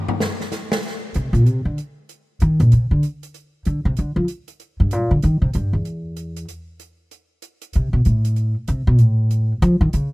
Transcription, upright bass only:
1.15 1.32 C3 medium
1.33 1.46 A#2 medium
1.46 1.65 C3 medium
1.65 1.77 D3 medium
2.42 2.59 D#3 medium
2.60 2.71 A#2 medium
2.73 2.90 C3 medium
2.91 3.03 D3 medium
3.67 3.85 D3 medium
3.85 3.97 C3 medium
3.99 4.15 D3 medium
4.16 4.23 F3 medium
4.80 4.94 G2 medium
4.93 5.10 A#2 medium
5.11 5.22 D3 medium
5.24 5.41 D#3 medium
5.42 5.53 C3 medium
5.55 5.73 G2 medium
5.73 6.44 E2 medium
7.75 7.92 C3 medium
7.93 8.05 B2 medium
8.06 8.53 A2 medium
8.68 8.87 C3 medium
8.87 9.00 B2 medium
9.00 9.51 A2 medium
9.62 9.80 F3 loud
9.81 9.93 D#3 medium
9.94 10.14 C#3 medium

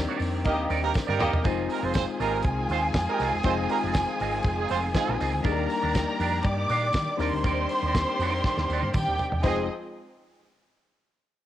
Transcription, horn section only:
0.45 0.54 A#3 medium
0.45 0.54 D#4 medium
0.45 0.54 G4 medium
0.45 0.54 A#4 medium
0.83 0.91 A#3 medium
0.83 0.91 D#4 loud
0.83 0.91 G4 loud
0.83 0.91 A#4 loud
1.08 1.43 A#3 loud
1.08 1.43 D#4 loud
1.08 1.44 G4 loud
1.08 1.43 A#4 loud
1.70 1.81 A#3 medium
1.70 1.81 D#4 medium
1.70 1.81 G4 medium
1.70 1.81 A#4 loud
1.84 1.93 C4 medium
1.84 1.93 F4 medium
1.84 1.93 G#4 medium
1.84 1.93 C5 medium
1.95 2.03 C4 loud
1.95 2.03 F4 medium
1.95 2.03 G#4 medium
1.95 2.03 C5 loud
2.20 2.40 A#3 loud
2.20 2.40 D#4 loud
2.20 2.40 G4 loud
2.20 2.40 A#4 loud
2.71 2.79 C4 medium
2.71 2.79 F4 medium
2.71 2.79 G#4 medium
2.71 2.79 C5 medium
3.08 3.28 A#3 loud
3.08 3.28 D#4 loud
3.08 3.28 G4 loud
3.08 3.28 A#4 loud
3.45 3.53 C4 loud
3.45 3.53 F4 loud
3.45 3.53 G#4 loud
3.45 3.53 C5 loud
3.70 3.78 A#3 medium
3.70 3.78 D#4 medium
3.70 3.78 G4 medium
3.70 3.78 A#4 loud
4.58 4.67 G#3 medium
4.58 4.67 D#4 medium
4.58 4.67 F4 medium
4.58 4.67 G#4 loud
4.70 4.78 C4 medium
4.70 4.78 F4 medium
4.70 4.78 G#4 medium
4.70 4.78 C5 medium
4.95 5.15 G#3 loud
4.95 5.15 D#4 loud
4.95 5.15 F4 loud
4.95 5.15 G#4 loud
9.44 9.62 F3 medium
9.44 9.61 G#3 medium
9.44 9.62 D#4 medium
9.44 9.61 G#4 medium

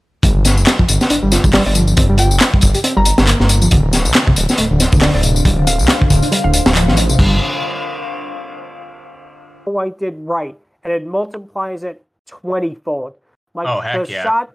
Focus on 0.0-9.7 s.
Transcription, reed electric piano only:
0.23 0.32 G3 medium
0.79 0.83 F3 medium
1.10 1.19 D4 medium
1.23 1.32 G3 loud
1.32 1.40 F4 medium
1.44 1.52 G3 medium
1.54 1.62 G3 loud
1.75 1.96 F3 medium
1.97 2.06 C4 loud
2.09 2.18 G3 loud
2.19 2.27 F4 medium
2.53 2.74 G3 medium
2.75 2.79 G4 medium
2.84 2.92 C4 loud
2.96 3.05 G3 loud
3.27 3.61 A#3 medium
3.62 3.71 F3 medium
3.71 3.79 D3 medium
4.27 4.31 C3 medium
4.58 4.66 A3 medium
4.71 4.80 D3 loud
4.80 4.88 C4 medium
4.92 5.01 D3 medium
5.02 5.10 D3 loud
5.24 5.44 C3 medium
5.45 5.53 G3 loud
5.58 5.67 D3 loud
5.67 5.75 C4 medium
6.01 6.22 D3 medium
6.23 6.26 D4 medium
6.32 6.40 G3 loud
6.45 6.53 D3 loud
6.75 7.08 F3 medium
7.10 7.19 C3 medium
7.19 7.39 G3 medium

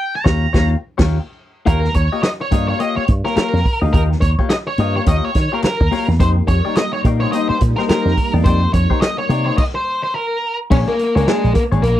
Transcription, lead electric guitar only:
0.00 0.14 G5 medium
0.15 0.68 A#5 medium
1.67 1.94 A#4 medium
1.95 2.22 C#5 medium
2.23 2.28 D#5 loud
2.41 2.67 C#5 medium
2.68 2.80 C#5 medium
2.80 2.96 D#5 loud
2.96 3.04 C#5 medium
3.25 3.36 A#4 medium
3.37 3.79 A#4 medium
3.93 4.01 A#4 medium
4.21 4.29 C#5 medium
4.49 4.54 D#5 medium
4.67 4.95 C#5 medium
4.96 5.01 C#5 medium
5.08 5.25 D#5 medium
5.25 5.53 C#5 medium
5.54 5.59 A#4 medium
5.65 6.06 A#4 medium
6.20 6.28 C5 medium
6.48 6.74 C#5 medium
6.76 6.93 D#5 loud
6.93 7.01 C#5 medium
7.20 7.32 C#5 medium
7.32 7.49 D#5 loud
7.49 7.57 C5 medium
7.76 7.81 A#4 medium
7.89 8.31 A#4 medium
8.44 8.73 C5 medium
8.73 9.01 C#5 medium
9.01 9.18 D#5 loud
9.18 9.45 C#5 medium
9.46 9.57 C#5 medium
9.58 9.63 D#5 medium
9.75 10.02 C5 medium
10.03 10.14 C5 medium
10.14 10.56 A#4 medium
10.71 10.76 C#4 loud
10.88 11.15 A#3 loud
11.16 11.27 A#3 medium
11.27 11.54 G#3 medium
11.54 11.62 A#3 medium
11.82 11.99 A#3 medium

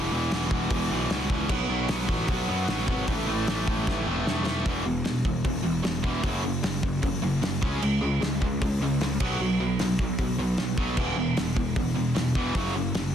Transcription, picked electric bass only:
0.00 0.10 E1 loud
0.12 0.30 E1 medium
0.32 0.50 E1 loud
0.51 0.69 E1 loud
0.71 0.89 E1 loud
0.91 1.09 B1 medium
1.09 1.47 C#2 medium
1.50 1.68 B1 loud
1.69 1.87 B1 loud
1.89 2.07 B1 loud
2.09 2.27 A1 loud
2.28 2.47 B1 loud
2.49 2.67 F#2 medium
2.68 2.87 A1 loud
2.88 3.07 G#1 medium
3.08 3.27 A1 loud
3.28 3.46 A1 medium
3.48 3.66 A1 loud
3.67 3.86 A1 medium
3.88 4.06 A1 loud
4.06 4.25 E1 loud
4.27 4.64 E1 medium
4.66 4.84 E1 medium
4.85 5.04 E1 medium
5.05 5.24 E1 loud
5.25 5.44 E1 medium
5.45 5.64 E1 loud
5.64 5.83 E1 medium
5.84 6.03 E1 medium
6.04 6.23 E1 medium
6.24 6.61 F#1 medium
6.63 6.82 F#1 medium
6.83 7.02 F#1 medium
7.03 7.21 F#1 loud
7.22 7.41 F#1 medium
7.42 7.61 F#1 medium
7.63 7.81 C#2 medium
7.82 8.01 C#2 medium
8.03 8.21 C#2 medium
8.22 8.40 C#2 loud
8.42 8.60 C#2 medium
8.62 8.80 C#2 loud
8.80 8.99 C#2 medium
9.01 9.19 C#2 medium
9.20 9.39 B1 medium
9.40 9.77 B1 medium
9.79 9.98 B1 loud
9.99 10.18 B1 medium
10.19 10.37 B1 medium
10.38 10.57 B1 medium
10.58 10.77 B1 loud
10.78 10.96 B1 medium
10.98 11.16 E1 medium
11.17 11.36 E1 medium
11.37 11.55 E1 medium
11.57 11.75 E1 medium
11.76 11.95 E1 loud
11.96 12.15 E1 medium
12.16 12.34 E1 medium
12.35 12.54 E1 medium
12.55 12.92 F#1 medium
12.94 13.13 F#1 loud

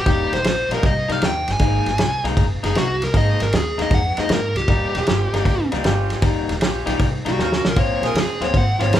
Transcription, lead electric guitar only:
0.00 0.32 G4 medium
0.34 0.70 C5 medium
0.74 0.85 A#4 medium
0.86 1.12 D#5 loud
1.12 1.23 F5 medium
1.25 1.49 G5 medium
1.52 2.25 G#5 medium
2.65 2.77 G#4 loud
2.77 3.02 F#4 medium
3.04 3.15 A#4 medium
3.17 3.41 D#5 medium
3.42 3.56 A#4 medium
3.56 3.80 G#4 medium
3.82 3.93 D#5 medium
3.94 4.18 F#5 loud
4.20 4.31 D#5 medium
4.32 4.57 A#4 medium
4.57 5.69 G4 medium
7.29 7.40 F#4 loud
7.41 7.65 F#4 medium
7.67 7.78 A#4 medium
7.80 8.06 C#5 medium
8.06 8.20 A#4 medium
8.20 8.43 G#4 medium
8.45 8.55 C#5 loud
8.57 8.81 F#5 loud
8.82 8.97 C#5 medium

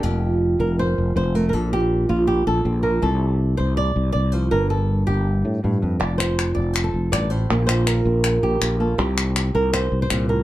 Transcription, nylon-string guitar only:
0.03 1.53 F2 medium
0.03 0.78 G4 medium
0.60 0.79 A#4 medium
0.79 1.15 C5 loud
1.16 1.35 C5 medium
1.35 1.51 A3 medium
1.35 1.48 A#4 medium
1.49 1.72 A4 loud
1.49 1.53 A#4 medium
1.54 3.03 A#2 medium
1.73 2.09 G4 medium
2.09 2.27 F4 medium
2.27 2.46 G4 loud
2.47 2.82 A4 loud
2.65 3.00 C4 soft
2.83 3.00 F3 medium
2.83 3.02 A#4 medium
3.02 4.33 C3 medium
3.02 3.77 A4 loud
3.57 3.77 C5 medium
3.77 4.11 D5 loud
4.12 4.32 D5 loud
4.32 4.50 F3 medium
4.32 4.51 C5 medium
4.51 5.63 G2 medium
4.51 4.70 A#4 medium
4.70 5.06 A4 medium
5.07 5.99 G4 medium
5.64 5.82 A2 medium
5.82 6.00 G2 medium
6.00 7.11 F2 medium
6.00 6.17 D5 loud
6.18 6.54 C5 medium
6.55 6.73 D5 medium
6.73 7.12 C5 loud
6.84 7.50 A4 medium
7.12 7.30 G2 medium
7.12 7.30 D5 loud
7.30 7.50 A2 medium
7.30 7.65 C5 medium
7.50 8.99 A#2 medium
7.50 8.79 A#3 soft
7.50 8.06 C4 soft
7.67 7.87 C5 medium
7.87 8.62 A#4 medium
8.07 8.43 C4 soft
8.43 8.80 G4 loud
8.62 9.54 F4 soft
8.80 8.97 A#3 medium
8.80 8.98 A4 medium
8.98 10.29 C3 medium
8.98 9.92 G4 medium
9.55 9.73 A#4 medium
9.73 10.01 C5 medium
10.02 10.29 C5 medium
10.10 10.29 A#2 medium
10.29 10.43 A2 medium
10.29 10.43 A#4 medium

